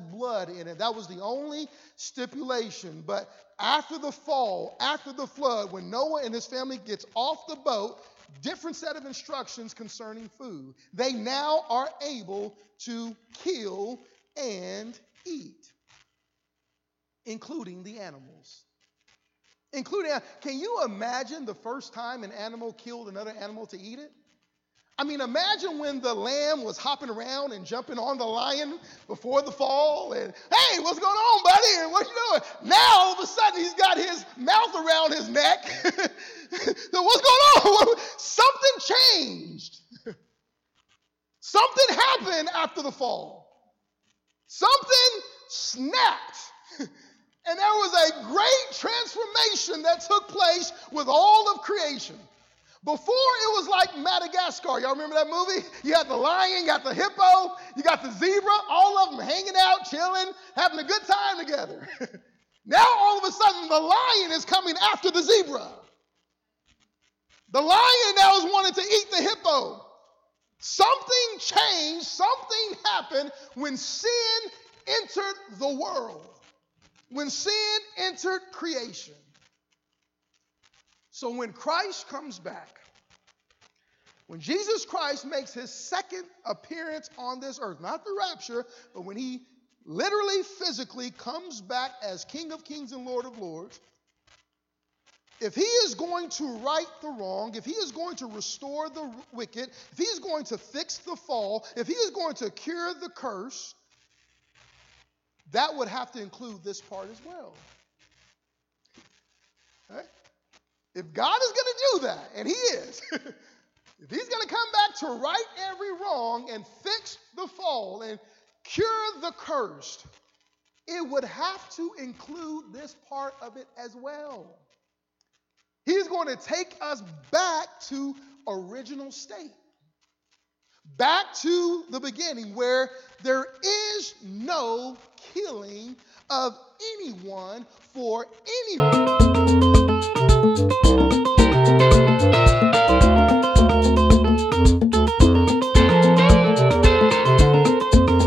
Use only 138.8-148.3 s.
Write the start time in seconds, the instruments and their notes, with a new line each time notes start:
Already playing: clean electric guitar C5 E5
138.80 clean electric guitar A#4
138.92 nylon-string guitar C4, cross-stick, closed hi-hat, maracas
139.07 clean electric guitar C5, closed hi-hat
139.20 bass clarinet F2, nylon-string guitar A#3, kick, closed hi-hat, maracas
139.35 bass clarinet F2, clean electric guitar A#4, cross-stick, maracas
139.47 nylon-string guitar C4, closed hi-hat, maracas
139.61 clean electric guitar C5, closed hi-hat, maracas
139.74 nylon-string guitar A3, kick, cross-stick, closed hi-hat, maracas
139.88 nylon-string guitar A3, clean electric guitar A4
140.02 closed hi-hat, maracas
140.15 bass clarinet C3, clean electric guitar A#4, cross-stick, closed hi-hat, maracas
140.29 clean electric guitar A4, kick, closed hi-hat, maracas
140.43 nylon-string guitar A3
140.56 bass clarinet G2, closed hi-hat, maracas
140.70 clean electric guitar C5, closed hi-hat, maracas
140.83 bass clarinet C2, clean electric guitar C5, muted nylon-string guitar stroke, kick, closed hi-hat, maracas
140.98 nylon-string guitar D4, clean electric guitar A#4
141.11 nylon-string guitar C4, cross-stick, closed hi-hat, maracas
141.25 clean electric guitar C5, closed hi-hat
141.38 bass clarinet C2, nylon-string guitar A#3, clean electric guitar G4 A#4, kick, closed hi-hat, maracas
141.52 bass clarinet C3, clean electric guitar A#4, cross-stick
141.65 nylon-string guitar C4, closed hi-hat, maracas
141.79 clean electric guitar A4 C5, closed hi-hat, maracas
141.91 nylon-string guitar A#3, kick, cross-stick, closed hi-hat, maracas
142.07 nylon-string guitar A#3, clean electric guitar A4
142.19 bass clarinet G2, closed hi-hat, maracas
142.33 bass clarinet A#2, clean electric guitar A#4 C5 E5, cross-stick, closed hi-hat, maracas
142.46 kick, closed hi-hat, maracas
142.61 nylon-string guitar A#3
142.73 clean electric guitar A#4 D5 F5, cross-stick, closed hi-hat, maracas
142.88 bass clarinet C2, clean electric guitar C5, closed hi-hat, maracas
143.01 bass clarinet D2, nylon-string guitar E4, clean electric guitar C5, kick, closed hi-hat, maracas
143.16 nylon-string guitar D4, clean electric guitar A#4
143.28 nylon-string guitar C4, cross-stick, closed hi-hat
143.42 clean electric guitar C5, closed hi-hat, maracas
143.55 bass clarinet D2, nylon-string guitar A#3, kick, closed hi-hat, maracas
143.69 bass clarinet D2, clean electric guitar A#4, cross-stick
143.82 nylon-string guitar C4, closed hi-hat, maracas
143.96 clean electric guitar C5, closed hi-hat, maracas
144.10 nylon-string guitar A#3, kick, cross-stick, closed hi-hat, maracas
144.24 nylon-string guitar A#3, clean electric guitar A4
144.38 closed hi-hat, maracas
144.52 bass clarinet F2, clean electric guitar A#4, cross-stick, closed hi-hat, maracas
144.65 kick, closed hi-hat, maracas
144.81 nylon-string guitar A#3
144.93 bass clarinet D2, clean electric guitar A4, closed hi-hat, maracas
145.07 clean electric guitar A#4, closed hi-hat, maracas
145.20 bass clarinet F2, nylon-string guitar E4, clean electric guitar C5, kick, closed hi-hat, maracas
145.35 nylon-string guitar D4, clean electric guitar A#4
145.47 nylon-string guitar C4, cross-stick, closed hi-hat, maracas
145.62 clean electric guitar C5, closed hi-hat, maracas
145.75 bass clarinet F2, nylon-string guitar A#3, clean electric guitar A4 C5, kick, closed hi-hat, maracas
145.89 bass clarinet F3, clean electric guitar A#4, cross-stick
146.02 nylon-string guitar C4, closed hi-hat, maracas
146.16 clean electric guitar A#4 C5 D5, closed hi-hat, maracas
146.29 nylon-string guitar A3, kick, cross-stick, closed hi-hat, maracas
146.44 nylon-string guitar A3, clean electric guitar A4
146.57 bass clarinet C3, closed hi-hat, maracas
146.70 bass clarinet E2, clean electric guitar A#4, cross-stick, closed hi-hat, maracas
146.83 clean electric guitar A4 C5, kick, closed hi-hat, maracas
147.01 nylon-string guitar A3
147.11 clean electric guitar A4 A#4 C5, cross-stick, closed hi-hat, maracas
147.25 bass clarinet C3, clean electric guitar C5, closed hi-hat, maracas
147.39 bass clarinet D3, nylon-string guitar E4, clean electric guitar C5, kick, closed hi-hat, maracas
147.54 nylon-string guitar D4, clean electric guitar A#4
147.65 nylon-string guitar C4, cross-stick, closed hi-hat, maracas
147.80 clean electric guitar C5, closed hi-hat
147.92 bass clarinet F2, nylon-string guitar A#3, kick, closed hi-hat, maracas
148.07 bass clarinet F2, clean electric guitar A#4, cross-stick, maracas
148.20 nylon-string guitar C4, closed hi-hat, maracas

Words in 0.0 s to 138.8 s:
blood in it. That was the only stipulation. But after the fall, after the flood, when Noah and his family gets off the boat, different set of instructions concerning food. They now are able to kill and eat, including the animals. Including, can you imagine the first time an animal killed another animal to eat it? I mean, imagine when the lamb was hopping around and jumping on the lion before the fall, and hey, what's going on, buddy? And what you doing? Now all of a sudden he's got his mouth around his neck. so what's going on? Something changed. Something happened after the fall. Something snapped. And there was a great transformation that took place with all of creation. Before it was like Madagascar. Y'all remember that movie? You had the lion, you got the hippo, you got the zebra, all of them hanging out, chilling, having a good time together. now all of a sudden the lion is coming after the zebra. The lion now is wanting to eat the hippo. Something changed, something happened when sin entered the world, when sin entered creation. So when Christ comes back, when Jesus Christ makes his second appearance on this earth, not the rapture, but when he literally, physically comes back as King of Kings and Lord of Lords, if he is going to right the wrong, if he is going to restore the wicked, if he is going to fix the fall, if he is going to cure the curse, that would have to include this part as well. Right? If God is going to do that, and He is, if He's going to come back to right every wrong and fix the fall and cure the cursed, it would have to include this part of it as well. He's going to take us back to original state. Back to the beginning where there is no killing of anyone for any